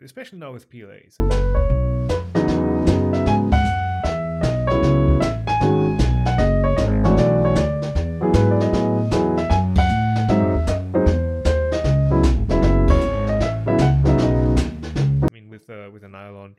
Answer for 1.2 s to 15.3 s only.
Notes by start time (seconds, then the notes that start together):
Already playing: F#1 A4
1.30 B4, snare, hi-hat pedal
1.55 C#5, kick
1.70 B1, brush sweep, kick
2.09 F2 B4, snare, hi-hat pedal
2.35 E2 C#3 F#3 B3 D#4 D#5, snare
2.48 E2, brush sweep, kick, snare
2.86 F#2 C#3 F#3 B3 D#4, kick, snare, hi-hat pedal
3.13 E5, snare
3.26 G#2 G#5, brush sweep, kick, snare
3.52 F#5, kick, crash
3.64 F#2, hi-hat pedal
4.03 E2 E5, brush sweep, kick, snare
4.41 B1 D#5, kick, snare, hi-hat pedal
4.67 C#3 F#3 B3 C#5, snare
4.71 E4
4.82 C#2, brush sweep, kick, snare
5.08 kick
5.20 A1 E5, kick, snare, hi-hat pedal
5.47 G#5, snare
5.60 G#1 D#3 G#3 C#4 F#4, brush sweep, kick, snare
5.99 B1, kick, snare, hi-hat pedal
6.25 F#5, snare
6.38 F#1 D#5, brush sweep, kick, snare
6.64 C#5
6.76 G#1 D#5, kick, snare, hi-hat pedal
7.04 E3 A3 D4 F#4 C#5, snare
7.16 B1 D5, brush sweep, kick, snare
7.45 C#5
7.55 D2 D5, kick, snare, hi-hat pedal
7.82 snare
7.95 E2, brush sweep, kick, snare
8.21 F#3 B3 E4 G#4
8.33 G#2 B4, kick, snare, hi-hat pedal
8.51 D5
8.60 D#5, snare
8.72 A2 F#3 B3 E4 G#4, brush sweep, kick, snare
9.11 E2 F#3 B3 E4 G#4, kick, snare, hi-hat pedal
9.37 E5, snare
9.50 F#2 G#5, brush sweep, kick, snare
9.75 F#5, kick, crash
9.88 A2, hi-hat pedal
10.15 snare
10.28 G#2 F#3 G#3 C4 D#4 E5, brush sweep, kick, snare
10.42 F#2
10.55 D#2
10.67 F#2 D#5, kick, snare, hi-hat pedal
10.94 F#3 G#3 C4 D#4 C5
11.06 E2, brush sweep, kick, snare
11.45 D#2 C5, kick, snare, hi-hat pedal
11.71 D#5, snare
11.84 C#2, brush sweep, kick, snare
12.10 C#3 F#3 B3 E4
12.23 B1, kick, snare, hi-hat pedal
12.36 G#1
12.48 E1 C#3 F#3 B3 E4 E5, snare
12.62 F#1 E5, brush sweep, kick, snare
12.88 C#5, kick, crash
13.00 G#1, hi-hat pedal
13.27 D#5, snare
13.40 A1 E5, brush sweep, kick, snare
13.66 C#3 F#3 B3 E4 E5
13.78 C#2 F#5, kick, snare, hi-hat pedal
14.04 C#3 F#3 B3 D#4, snare
14.09 E5
14.18 B1, brush sweep, kick, snare
14.22 D#5
14.56 D#2, kick, snare, hi-hat pedal
14.83 snare
14.95 C#2, brush sweep, kick, snare
15.22 C#3 F#3 B3 D#4